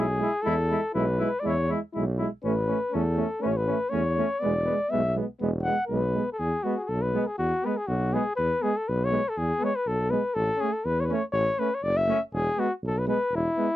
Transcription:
0.00 0.23 B1 medium
0.00 0.44 G#4 medium
0.18 0.29 G#3 medium
0.18 0.31 E4 medium
0.42 0.55 G#3 medium
0.42 0.55 E4 medium
0.42 0.94 A4 loud
0.46 0.73 E2 medium
0.69 0.81 G#3 medium
0.69 0.79 E4 medium
0.94 1.22 B1 loud
0.94 1.05 G#3 medium
0.94 1.04 E4 medium
0.94 1.41 B4 medium
1.18 1.29 G#3 medium
1.18 1.28 E4 medium
1.40 1.53 G#3 medium
1.40 1.49 D5 medium
1.44 1.72 E2 medium
1.44 1.54 E4 medium
1.44 1.71 C#5 loud
1.69 1.80 G#3 medium
1.69 1.79 E4 medium
1.93 2.24 B1 loud
1.93 2.05 G#3 medium
1.93 2.04 E4 medium
2.18 2.29 G#3 soft
2.18 2.28 E4 medium
2.44 2.71 A1 medium
2.44 2.55 A3 medium
2.44 2.54 C#4 medium
2.44 2.96 B4 medium
2.67 2.79 A3 medium
2.67 2.77 C#4 medium
2.91 3.21 E2 loud
2.91 3.03 A3 medium
2.91 3.02 C#4 medium
2.91 3.44 A4 medium
3.16 3.27 A3 medium
3.16 3.27 C#4 medium
3.41 3.71 A1 medium
3.41 3.52 A3 medium
3.41 3.51 C#4 medium
3.41 3.49 B4 medium
3.47 3.58 C#5 medium
3.57 3.91 B4 medium
3.66 3.78 A3 medium
3.66 3.76 C#4 medium
3.90 4.20 E2 loud
3.90 4.01 A3 medium
3.90 4.02 C#4 medium
3.90 4.41 C#5 medium
4.17 4.27 A3 medium
4.17 4.27 C#4 medium
4.40 4.70 E1 loud
4.40 4.53 G#3 medium
4.40 4.51 B3 medium
4.40 4.92 D5 medium
4.64 4.74 B3 medium
4.69 4.78 G#3 medium
4.90 5.20 B1 medium
4.90 5.01 G#3 medium
4.90 5.00 B3 medium
4.90 5.15 E5 medium
5.15 5.25 G#3 medium
5.15 5.26 B3 medium
5.40 5.68 E1 loud
5.40 5.51 G#3 medium
5.40 5.50 B3 medium
5.63 5.76 G#3 medium
5.63 5.75 B3 medium
5.63 5.86 F#5 loud
5.87 6.17 B1 loud
5.87 6.00 G#3 medium
5.87 6.29 B4 medium
5.92 6.01 B3 medium
6.13 6.24 G#3 medium
6.13 6.26 B3 medium
6.33 6.41 A4 medium
6.39 6.53 E2 medium
6.39 6.65 G#4 loud
6.63 6.74 G#3 medium
6.63 6.75 B3 medium
6.63 6.78 F#4 medium
6.77 6.86 F#4 medium
6.77 6.81 G#4 medium
6.85 6.90 G#4 medium
6.85 7.03 A4 medium
6.89 7.16 B1 medium
7.02 7.29 B4 medium
7.13 7.24 G#3 medium
7.13 7.23 B3 medium
7.27 7.37 G#4 medium
7.38 7.52 E2 medium
7.38 7.67 F#4 loud
7.63 7.75 G#3 medium
7.63 7.73 B3 medium
7.63 7.78 B4 medium
7.77 7.89 G#4 medium
7.87 8.16 B1 loud
7.87 8.15 F#4 medium
8.13 8.24 G#3 medium
8.13 8.23 B3 medium
8.13 8.35 G#4 medium
8.36 8.52 E2 medium
8.36 8.64 B4 loud
8.61 8.73 G#3 medium
8.61 8.71 B3 medium
8.61 8.78 G#4 medium
8.77 8.90 A4 medium
8.88 9.16 B1 loud
8.88 9.06 B4 medium
9.04 9.30 C#5 medium
9.10 9.21 G#3 medium
9.10 9.20 B3 medium
9.29 9.39 A4 medium
9.38 9.51 E2 medium
9.38 9.66 G#4 medium
9.59 9.72 G#3 medium
9.59 9.69 B3 medium
9.64 9.77 C#5 medium
9.76 9.89 B4 medium
9.87 10.14 B1 medium
9.87 10.12 A4 medium
10.10 10.22 G#3 medium
10.10 10.20 B3 medium
10.10 10.36 B4 medium
10.34 10.49 A1 medium
10.34 10.62 A4 loud
10.56 10.67 C#4 medium
10.56 10.74 G#4 loud
10.62 10.72 A3 medium
10.73 10.87 A4 medium
10.85 11.12 E2 medium
10.85 11.02 B4 medium
11.00 11.13 B4 medium
11.00 11.04 C#5 medium
11.09 11.21 A3 medium
11.09 11.19 C#4 medium
11.09 11.24 C#5 medium
11.32 11.47 A1 loud
11.32 11.60 C#5 loud
11.59 11.69 A3 medium
11.59 11.69 C#4 medium
11.59 11.76 B4 loud
11.74 11.84 C#5 medium
11.83 12.11 F#1 medium
11.83 11.98 D5 loud
11.97 12.22 E5 loud
12.07 12.17 A3 medium
12.07 12.18 C#4 medium
12.33 12.47 E1 loud
12.33 12.61 G#4 loud
12.57 12.68 G#3 medium
12.57 12.67 B3 medium
12.57 12.72 F#4 medium
12.83 13.10 B1 medium
12.83 13.00 A4 medium
12.98 13.07 B4 medium
13.06 13.18 G#3 medium
13.06 13.17 B3 medium
13.06 13.37 B4 medium
13.32 13.46 E1 medium
13.32 13.76 E4 loud
13.57 13.68 G#3 medium
13.57 13.67 B3 medium

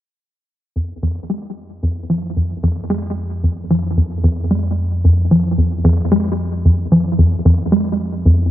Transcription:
0.76 0.93 F2 medium
0.76 8.50 F2 medium
1.03 1.19 F2 medium
1.30 1.46 G#3 medium
1.83 2.08 F2 medium
2.10 2.35 F3 medium
2.37 2.53 F2 medium
2.63 2.80 F2 medium
2.90 3.07 G#3 medium
3.43 3.69 F2 medium
3.70 3.96 F3 medium
3.97 4.14 F2 medium
4.24 4.41 F2 medium
4.51 4.67 G#3 medium
5.04 5.29 F2 medium
5.31 5.56 F3 medium
5.58 5.75 F2 medium
5.84 6.01 F2 loud
6.12 6.28 G#3 medium
6.65 6.90 F2 medium
6.92 7.17 F3 medium
7.18 7.35 F2 medium
7.45 7.62 F2 medium
7.72 7.89 G#3 medium
8.26 8.50 F2 medium

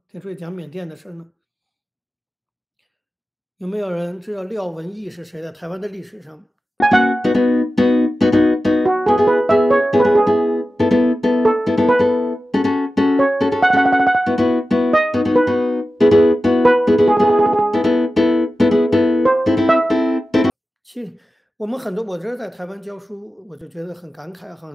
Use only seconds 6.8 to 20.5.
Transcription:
6.82 6.93 G#5 medium
6.91 7.11 A#3 medium
6.91 7.11 C#4 medium
6.91 7.11 F#4 medium
6.91 8.40 F#5 medium
7.24 7.31 B3 medium
7.24 7.31 D#4 medium
7.24 7.31 F#4 medium
7.34 7.61 B3 medium
7.34 7.61 D#4 medium
7.34 7.61 F#4 medium
7.77 8.04 B3 medium
7.77 8.04 D#4 medium
7.77 8.04 F#4 loud
8.21 8.28 B3 medium
8.21 8.28 D#4 medium
8.21 8.28 F#4 loud
8.32 8.52 B3 medium
8.32 8.52 D#4 medium
8.32 8.52 F#4 medium
8.65 8.84 B3 medium
8.65 8.84 D#4 medium
8.65 8.84 F#4 medium
8.85 9.08 F#4 medium
9.06 9.15 B3 medium
9.06 9.15 E4 medium
9.06 9.29 G#4 medium
9.06 9.15 G#4 medium
9.18 9.38 B3 medium
9.18 9.38 E4 medium
9.18 9.38 G#4 medium
9.27 9.51 B4 medium
9.49 9.77 B3 medium
9.49 9.77 E4 medium
9.49 9.77 G#4 medium
9.49 9.59 E5 medium
9.70 10.01 C#5 medium
9.93 10.00 B3 medium
9.93 10.00 E4 medium
9.93 10.01 G#4 medium
10.00 10.16 B4 medium
10.04 10.18 B3 medium
10.04 10.18 E4 medium
10.04 10.18 G#4 medium
10.15 10.77 G#4 medium
10.26 10.59 B3 medium
10.26 10.59 E4 medium
10.26 10.59 G#4 medium
10.79 10.87 B3 medium
10.79 10.87 E4 medium
10.79 10.87 A4 medium
10.91 11.11 B3 medium
10.91 11.11 E4 medium
10.91 11.11 A4 medium
11.23 11.50 B3 medium
11.23 11.50 E4 medium
11.23 11.50 A4 medium
11.45 11.86 A4 medium
11.66 11.74 B3 medium
11.66 11.74 E4 medium
11.66 11.74 A4 medium
11.77 11.91 B3 medium
11.77 11.91 E4 medium
11.77 11.91 A4 medium
11.89 12.50 B4 loud
11.99 12.32 B3 medium
11.99 12.32 E4 medium
11.99 12.32 A4 medium
12.54 12.60 C#4 medium
12.54 12.61 F#4 medium
12.54 12.61 A4 loud
12.64 12.84 C#4 medium
12.64 12.84 F#4 medium
12.64 12.84 A4 medium
12.97 13.23 C#4 medium
12.97 13.23 F#4 medium
12.97 13.23 A4 medium
13.19 13.64 C#5 medium
13.40 13.47 C#4 medium
13.40 13.47 F#4 medium
13.40 13.47 A4 medium
13.52 13.65 C#4 medium
13.52 13.64 F#4 medium
13.52 13.65 A4 medium
13.63 13.69 F#5 loud
13.70 14.05 C#4 medium
13.70 14.06 F#4 medium
13.70 14.06 A4 medium
13.70 13.76 F#5 medium
13.77 13.84 F#5 medium
13.86 13.91 F#5 medium
13.92 13.98 F#5 medium
14.00 14.05 F#5 medium
14.07 14.13 F#5 medium
14.15 14.22 F#5 medium
14.26 14.33 B3 medium
14.26 14.34 E4 medium
14.26 14.33 F#4 medium
14.38 14.58 B3 medium
14.38 14.58 E4 medium
14.38 14.58 F#4 medium
14.71 14.92 B3 medium
14.71 14.92 E4 medium
14.71 14.92 F#4 medium
14.93 15.37 D#5 loud
15.14 15.20 B3 medium
15.14 15.20 D#4 medium
15.14 15.20 F#4 medium
15.25 15.38 B3 medium
15.25 15.38 D#4 medium
15.25 15.38 F#4 medium
15.36 15.97 B4 medium
15.47 15.79 B3 medium
15.47 15.79 D#4 medium
15.47 15.79 F#4 medium
16.00 16.07 B3 medium
16.00 16.07 E4 medium
16.00 16.07 G#4 medium
16.11 16.31 B3 medium
16.11 16.31 E4 medium
16.11 16.31 G#4 loud
16.44 16.70 B3 medium
16.44 16.70 E4 medium
16.44 16.70 F#4 medium
16.65 17.10 B4 loud
16.87 16.94 B3 medium
16.87 16.94 E4 medium
16.87 16.94 G#4 medium
16.98 17.11 B3 medium
16.98 17.11 E4 medium
16.98 17.11 G#4 medium
17.08 17.15 G#4 medium
17.17 17.52 B3 medium
17.17 17.52 E4 medium
17.17 17.22 G#4 medium
17.17 17.52 G#4 medium
17.24 17.28 G#4 medium
17.30 17.37 G#4 medium
17.39 17.45 G#4 medium
17.46 17.52 G#4 medium
17.53 17.58 G#4 medium
17.59 17.67 G#4 medium
17.73 17.80 B3 medium
17.73 17.80 E4 medium
17.73 17.80 A4 medium
17.84 18.04 B3 medium
17.84 18.04 E4 medium
17.84 18.04 A4 loud
18.16 18.43 B3 medium
18.16 18.43 E4 medium
18.16 18.43 A4 medium
18.60 18.67 B3 medium
18.60 18.67 E4 medium
18.60 18.67 A4 loud
18.71 18.84 B3 medium
18.71 18.84 E4 medium
18.71 18.84 G#4 medium
18.92 19.25 B3 medium
18.92 19.25 E4 medium
18.92 19.25 A4 loud
19.25 19.70 C5 medium
19.46 19.53 C4 medium
19.46 19.53 E4 medium
19.46 19.54 A4 medium
19.57 19.77 C4 medium
19.57 19.77 E4 medium
19.57 19.77 A4 medium
19.69 20.30 E5 loud
19.90 20.17 C4 medium
19.90 20.16 E4 medium
19.90 20.17 A4 medium
20.34 20.41 C4 loud
20.34 20.41 E4 medium
20.34 20.41 A4 loud
20.44 20.50 C4 medium
20.44 20.50 E4 medium
20.44 20.50 F#4 medium

